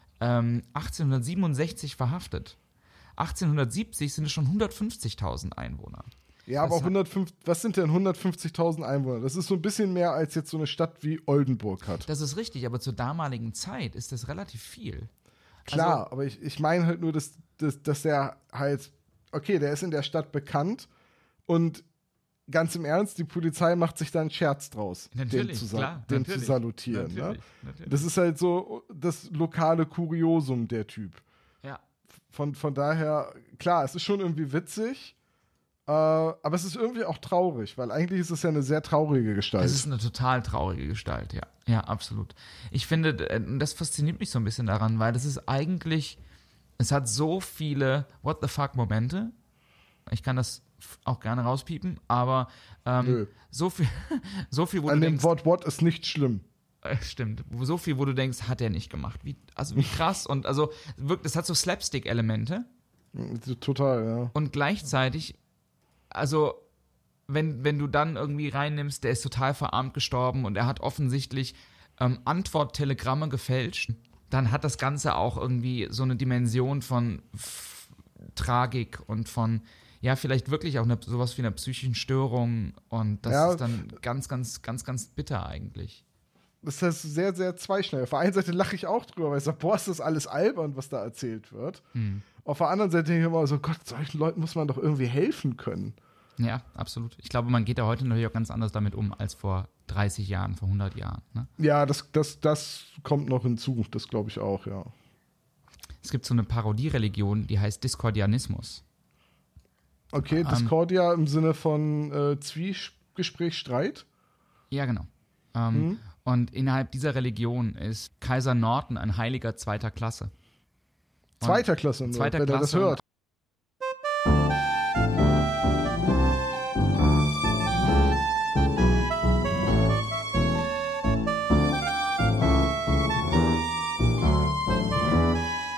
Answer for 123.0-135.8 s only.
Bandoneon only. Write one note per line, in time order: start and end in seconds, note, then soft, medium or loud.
123.81 123.91 C5 medium
124.04 124.47 D5 medium
124.50 124.92 G5 medium
124.94 125.05 F5 medium
125.17 125.88 E5 medium
125.85 125.96 D5 medium
126.08 126.72 C5 medium
127.44 127.51 A5 medium
127.60 127.66 A5 medium
127.66 128.12 G5 medium
128.11 128.53 A5 medium
128.56 128.66 G5 medium
128.77 129.09 G#5 medium
129.10 129.42 E5 medium
129.44 129.87 C#5 medium
129.89 129.99 D5 medium
130.11 130.22 E5 medium
130.34 131.00 C#5 medium
131.03 131.14 C#5 medium
131.27 131.70 D5 medium
131.72 131.80 G5 medium
131.81 131.88 F5 medium
131.86 132.16 G5 medium
132.18 132.29 F5 medium
132.41 133.06 E5 medium
133.09 133.20 A5 medium
133.32 133.96 A#5 medium
134.69 134.79 C5 medium
134.91 135.32 D5 medium
135.35 135.76 G#5 medium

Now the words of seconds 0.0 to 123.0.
ähm, 1867 verhaftet. 1870 sind es schon 150.000 Einwohner. Ja, aber Das auch hat- 105, was sind denn 150.000 Einwohner? Das ist so ein bisschen mehr als jetzt so eine Stadt wie Oldenburg hat. Das ist richtig, aber zur damaligen Zeit ist das relativ viel. Klar, Also- aber ich, ich meine halt nur, dass, dass, dass der halt, okay, der ist in der Stadt bekannt und ganz im Ernst, die Polizei macht sich da einen Scherz draus, Natürlich, den, zu, klar, den zu salutieren. Ne? natürlich, natürlich. Das ist halt so das lokale Kuriosum, der Typ. Ja. Von, von daher, klar, es ist schon irgendwie witzig, äh, aber es ist irgendwie auch traurig, weil eigentlich ist es ja eine sehr traurige Gestalt. Es ist eine total traurige Gestalt, ja. Ja, absolut. Ich finde, äh, das fasziniert mich so ein bisschen daran, weil das ist eigentlich, es hat so viele What the fuck Momente. Ich kann das auch gerne rauspiepen, aber ähm, so viel, so viel, wo An du dem denkst, Wort What ist nicht schlimm. äh, stimmt, so viel, wo du denkst, hat er nicht gemacht. Wie, also wie krass und also wirkt, es hat so Slapstick-Elemente. Total, ja. Und gleichzeitig, also wenn, wenn du dann irgendwie reinnimmst, der ist total verarmt gestorben und er hat offensichtlich ähm, Antworttelegramme gefälscht, dann hat das Ganze auch irgendwie so eine Dimension von F Tragik und von, ja, vielleicht wirklich auch eine, sowas wie einer psychischen Störung und das Ja. ist dann ganz, ganz, ganz, ganz bitter eigentlich. Das ist sehr, sehr zweischneidig. Auf der einen Seite lache ich auch drüber, weil ich sage, boah, ist das alles albern, was da erzählt wird. Hm. Auf der anderen Seite denke ich immer so, Gott, solchen Leuten muss man doch irgendwie helfen können. Ja, absolut. Ich glaube, man geht da heute natürlich auch ganz anders damit um als vor 30 Jahren, vor 100 Jahren. Ne? Ja, das, das, das kommt noch hinzu, das glaube ich auch, ja. Es gibt so eine Parodiereligion, die heißt Diskordianismus. Okay, Ähm. Discordia im Sinne von äh, Zwiegespräch, Streit. Ja, genau. Ähm, Und innerhalb dieser Religion ist Kaiser Norton ein Heiliger zweiter Klasse. Zweiter Klasse, nur, Zweiter wenn Klasse, das hört.